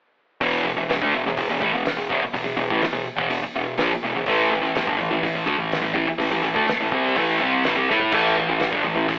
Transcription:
0.41 distorted electric guitar E2 B2 E3, kick, open hi-hat
0.65 distorted electric guitar E2 B2
0.76 distorted electric guitar E2 B2
0.89 distorted electric guitar E2 B2, snare, open hi-hat
1.02 distorted electric guitar D3 A3, kick
1.15 distorted electric guitar E2 B2
1.27 distorted electric guitar E2 B2, snare
1.37 distorted electric guitar E2 B2, kick, open hi-hat
1.50 distorted electric guitar E2 B2
1.60 distorted electric guitar A2 E3, kick
1.73 distorted electric guitar E2 B2
1.86 snare, open hi-hat
1.97 distorted electric guitar E2 B2
2.10 distorted electric guitar E2 B2, kick
2.23 muted distorted electric guitar stroke
2.33 distorted electric guitar E2 B2, kick, open hi-hat
2.44 distorted electric guitar E2 B2
2.57 distorted electric guitar E2 B2
2.70 distorted electric guitar A2 E3, kick, snare
2.82 muted distorted electric guitar stroke, snare, open hi-hat
2.93 distorted electric guitar E2 B2
3.05 muted distorted electric guitar stroke
3.16 distorted electric guitar E2 B2, kick, snare
3.30 distorted electric guitar E2 B2, open hi-hat
3.43 muted distorted electric guitar stroke
3.56 distorted electric guitar E2 B2
3.78 distorted electric guitar A#2 F3, snare, open hi-hat
3.91 muted distorted electric guitar stroke
4.03 distorted electric guitar E2 B2
4.15 distorted electric guitar E2 B2
4.26 distorted electric guitar A2 E3 A3, kick, open hi-hat
4.51 distorted electric guitar A2 E3
4.62 distorted electric guitar A2 E3, snare
4.75 distorted electric guitar A2 E3, snare, open hi-hat
4.87 distorted electric guitar G2 D3, kick
4.98 distorted electric guitar A2 E3
5.11 distorted electric guitar A2 E3
5.23 distorted electric guitar A2 E3, kick, open hi-hat
5.35 distorted electric guitar A2 E3
5.46 distorted electric guitar D3 A3, kick
5.58 distorted electric guitar A2 E3
5.72 snare, open hi-hat
5.82 distorted electric guitar A2 E3
5.94 distorted electric guitar A2 E3, kick
6.08 muted distorted electric guitar stroke
6.18 distorted electric guitar A2 E3, kick, open hi-hat
6.31 distorted electric guitar A2 E3
6.43 distorted electric guitar A2 E3
6.54 distorted electric guitar D3 A3, kick
6.68 muted distorted electric guitar stroke, snare, open hi-hat
6.80 distorted electric guitar A2 E3
6.92 distorted electric guitar C3 G3 C4, kick
7.06 snare
7.16 distorted electric guitar A2 E3 A3, kick, open hi-hat
7.40 distorted electric guitar C3 G3 C4
7.64 distorted electric guitar A2 E3, snare, open hi-hat
7.76 distorted electric guitar C3 G3
7.89 distorted electric guitar A3 E4 A4, snare
8.00 floor tom
8.12 distorted electric guitar A2 E3 A3, kick, crash
8.38 distorted electric guitar A2 E3
8.49 distorted electric guitar A2 E3
8.60 distorted electric guitar A2 E3, snare, open hi-hat
8.71 distorted electric guitar G2 D3, kick
8.84 distorted electric guitar A2 E3
8.95 distorted electric guitar A2 E3
9.08 distorted electric guitar A2 E3, kick, open hi-hat

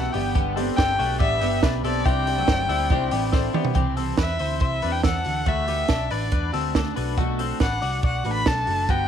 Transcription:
Already playing: steel-string acoustic guitar E3 G3 B3 F#4, clean electric guitar E4 A4, upright piano F#4 G4 E5, violin F#5
0.12 picked electric bass G1, clean electric guitar B3 G4, steel-string acoustic guitar D4 G4, upright piano G4 B4 D5, violin G5, open hi-hat
0.17 steel-string acoustic guitar G3 B3
0.35 steel-string acoustic guitar G2 D3 G3 B3 D4 G4, clean electric guitar B3 G4, kick, closed hi-hat
0.56 steel-string acoustic guitar G3 B3 D4 G4, clean electric guitar C4 A4, upright piano G4 B4 D5, open hi-hat
0.76 picked electric bass G1, steel-string acoustic guitar G3 B3 D4 G4, upright piano G4 B4 D5, violin G5, kick, snare, closed hi-hat
0.99 picked electric bass B1, clean electric guitar A3 F#4, upright piano G4 B4 D5, open hi-hat
1.19 picked electric bass A1, steel-string acoustic guitar G2 D3 G3 B3 D4 G4, clean electric guitar B3 G4, upright piano G4 B4 D5, violin E5, kick, closed hi-hat
1.40 picked electric bass G1, steel-string acoustic guitar G3 B3 D4 G4, clean electric guitar B3 G4, upright piano G4 B4 D5, open hi-hat
1.63 picked electric bass B1, clean electric guitar D4 B4, upright piano G4 B4 D5, kick, snare, closed hi-hat
1.84 picked electric bass B1, steel-string acoustic guitar G3 B3 D4 G4, clean electric guitar C4 A4, upright piano G4 B4 D5, violin D5, open hi-hat
2.05 picked electric bass C2, steel-string acoustic guitar C3 G3 C4 D4 E4, clean electric guitar C4 G4, upright piano E4 C5 D5, violin G5, kick, closed hi-hat
2.27 upright piano E4 C5 D5, open hi-hat
2.38 clean electric guitar F#3 A3
2.47 picked electric bass G1, steel-string acoustic guitar G3 C4 D4 E4, upright piano E4 C5 D5, kick, snare, closed hi-hat
2.69 picked electric bass D2, clean electric guitar G3 E4, upright piano E4 C5 D5, open hi-hat
2.90 picked electric bass C2, steel-string acoustic guitar C3 G3 C4 D4 E4, clean electric guitar C4 G4, upright piano E4 C5 D5, kick, closed hi-hat
3.11 picked electric bass A1, clean electric guitar B3 G4, steel-string acoustic guitar C4 D4 E4, upright piano E4 C5 D5, open hi-hat
3.32 clean electric guitar C4 A4, upright piano E4 C5 D5, kick, snare
3.53 clean electric guitar B3 G4, steel-string acoustic guitar C4 D4 E4, upright piano E4 C5 D5, mid tom
3.65 floor tom
3.74 picked electric bass C2, steel-string acoustic guitar C3 E3 G3 C4 E4, clean electric guitar C4 G4, kick, closed hi-hat
3.96 steel-string acoustic guitar G3 C4 E4, clean electric guitar C4 A4, open hi-hat
4.17 picked electric bass E2, steel-string acoustic guitar E3 G3 C4 E4, clean electric guitar E4 B4, violin E5, kick, snare, closed hi-hat
4.39 picked electric bass D2, clean electric guitar E4 C5, open hi-hat
4.60 picked electric bass C2, clean electric guitar E4 C5, violin E5, kick, closed hi-hat
4.81 picked electric bass E2, steel-string acoustic guitar G3 C4 E4, clean electric guitar D4 B4, open hi-hat
4.92 violin G5
5.02 picked electric bass E2, steel-string acoustic guitar E3 G3 C4 E4, clean electric guitar D4 A4, violin F#5, kick, snare, closed hi-hat
5.24 picked electric bass D2, steel-string acoustic guitar A3 D4 F#4, open hi-hat
5.46 picked electric bass D2, steel-string acoustic guitar D3 A3 D4 F#4, clean electric guitar A3 F#4, violin E5, kick, closed hi-hat
5.67 steel-string acoustic guitar A3 D4 F#4, clean electric guitar B3 G4, open hi-hat
5.88 picked electric bass B1, steel-string acoustic guitar D3 A3 D4 F#4, clean electric guitar D4 A4, kick, snare, closed hi-hat
6.11 picked electric bass A1, clean electric guitar D4 B4, violin D5, open hi-hat
6.32 picked electric bass E2, clean electric guitar D4 B4, kick, closed hi-hat
6.52 picked electric bass D2, steel-string acoustic guitar A3 D4 F#4, clean electric guitar C4 A4, open hi-hat
6.74 steel-string acoustic guitar D3 A3 D4 F#4, clean electric guitar D4 A4, kick, snare
6.96 picked electric bass B1, steel-string acoustic guitar A3 D4 F#4, clean electric guitar D4 B4, open hi-hat
7.17 steel-string acoustic guitar B2 F#3 A3 D4 F#4, clean electric guitar A3 F#4, kick, closed hi-hat
7.39 steel-string acoustic guitar A3 D4 F#4, clean electric guitar C4 A4, open hi-hat
7.60 picked electric bass A1, steel-string acoustic guitar F#3 A3 D4 F#4, clean electric guitar D4 B4, violin F#5, kick, snare, closed hi-hat
7.82 picked electric bass C2, clean electric guitar F#4 D5, open hi-hat
8.03 picked electric bass B1, clean electric guitar F#4 D5, violin F#5, kick, closed hi-hat
8.24 picked electric bass A1, steel-string acoustic guitar A3 D4 F#4, clean electric guitar D4 B4, open hi-hat
8.33 violin B5
8.46 picked electric bass B1, steel-string acoustic guitar F#3 A3 D4 F#4, clean electric guitar D4 A4, violin A5, kick, snare, closed hi-hat
8.66 picked electric bass F#1, steel-string acoustic guitar A3 D4 F#4, open hi-hat
8.88 picked electric bass G1, steel-string acoustic guitar G2 D3 G3 B3 D4 G4, clean electric guitar B3 F#4, violin G5, kick, closed hi-hat

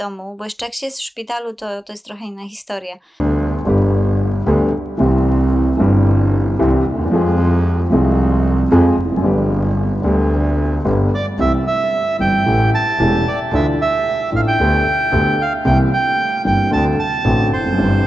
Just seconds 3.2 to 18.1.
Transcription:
Already playing: double bass D2, upright piano D2 D3 G3 B3 G4
3.65 double bass G1, upright piano G1 G2 D3 G3 B3 G4
4.46 double bass D2, upright piano D2 D3 G3 B3 G4
4.98 double bass C2, upright piano C2 C3 E3 G3 C4
5.02 upright piano G4
5.77 upright piano G1 G2 E3 G3 C4, double bass G1
5.81 upright piano G4
6.59 upright piano C2 C3 E3 G3 C4 G4, double bass C2
6.85 double bass D#2
6.92 upright piano D2
6.99 upright piano D#2
7.05 upright piano E2
7.11 double bass F2, upright piano F2 F3 G#3 C4
7.15 upright piano G#4
7.90 double bass C2, upright piano C2 C3 F3 G#3 C4
7.94 upright piano G#4
8.71 double bass F2, upright piano F2 F3 G#3 C4 G#4
8.98 double bass F1
9.05 upright piano E2
9.12 upright piano F2
9.17 upright piano F#2
9.22 upright piano G1 G2 D3 G3 B3, double bass G1
9.26 upright piano G4
10.04 upright piano D2 D3 G3 B3 G4, double bass D2
10.85 upright piano G1 G2 D3 G3 B3 G4, double bass G1
11.15 bandoneon D5
11.38 double bass C2, upright piano C2 C3 E3 G3 C4 G4, bandoneon E5
11.67 bandoneon E5
12.19 double bass G1, upright piano G1 G2 E3 G3 C4 G4, bandoneon G5
12.46 upright piano A1 A2 E3 A3 C#4 G4, double bass A1
12.75 bandoneon A5
12.99 double bass E1, upright piano E1 E2 E3 A3 C#4 G4
13.28 bandoneon D5
13.52 double bass D2, upright piano D2 D3 E3 A3 D4 F4, bandoneon E5
13.81 bandoneon E5
14.32 double bass A1, upright piano A1 A2 E3 A3 D4 F4, bandoneon F5
14.48 bandoneon G5
14.58 double bass D2, upright piano D2 D3 A3 B3 G4
15.12 double bass D2, upright piano D2 D3 A3 B3 G4
15.42 bandoneon F5
15.65 upright piano C2 C3 E3 A#3 C4 G4, double bass C2, bandoneon G5
15.93 bandoneon G5
16.44 upright piano G1 G2 E3 A#3 C4 G4, double bass G1, bandoneon G5
16.71 upright piano D2 D3 A3 C4 F#4, double bass D2, bandoneon A5
16.99 bandoneon A5
17.25 upright piano A1 A2 D3 A3 C4 F#4, double bass A1
17.52 double bass F1, bandoneon C5
17.59 upright piano E2
17.66 upright piano F2
17.72 upright piano F#2
17.78 upright piano G1 G2 E3 G3 C4 G4, double bass G1

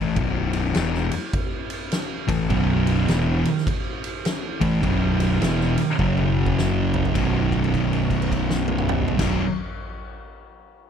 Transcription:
Already playing: picked electric bass A1, distorted electric guitar A2 E3 A3
0.16 picked electric bass B0, distorted electric guitar B1 F#2 B2, kick, ride
0.53 ride
0.72 picked electric bass E1, distorted electric guitar E2 B2 E3, snare, ride
0.95 snare
1.11 ride
1.33 kick, ride
1.70 ride
1.92 snare, ride
2.27 picked electric bass A1, distorted electric guitar A2 E3 A3, kick, ride
2.49 picked electric bass B0, distorted electric guitar B1 F#2 B2, kick, ride
2.87 ride
3.07 picked electric bass E1, distorted electric guitar E2 B2 E3, snare, ride
3.45 ride
3.58 snare
3.67 kick, ride
4.04 ride
4.25 snare, ride
4.60 picked electric bass A1, distorted electric guitar A2 E3 A3, kick, ride
4.82 picked electric bass B0, distorted electric guitar B1 F#2 B2, kick, ride
5.20 ride
5.41 picked electric bass E1, distorted electric guitar E2 B2 E3, snare, ride
5.61 snare
5.78 ride
5.99 picked electric bass F#1, distorted electric guitar F#2 C#3 F#3, kick
6.17 high tom
6.46 kick
6.59 snare
6.94 floor tom
7.05 floor tom
7.13 picked electric bass B0, distorted electric guitar B1 F#2, kick, crash
7.17 distorted electric guitar B2
7.52 kick, crash
7.64 crash
7.74 kick, crash
7.93 crash
8.10 kick, crash
8.22 crash
8.32 kick, crash
8.50 snare
8.68 high tom
8.78 mid tom
8.89 mid tom
9.08 floor tom
9.17 picked electric bass B0, distorted electric guitar B1 F#2 B2, kick, snare, crash

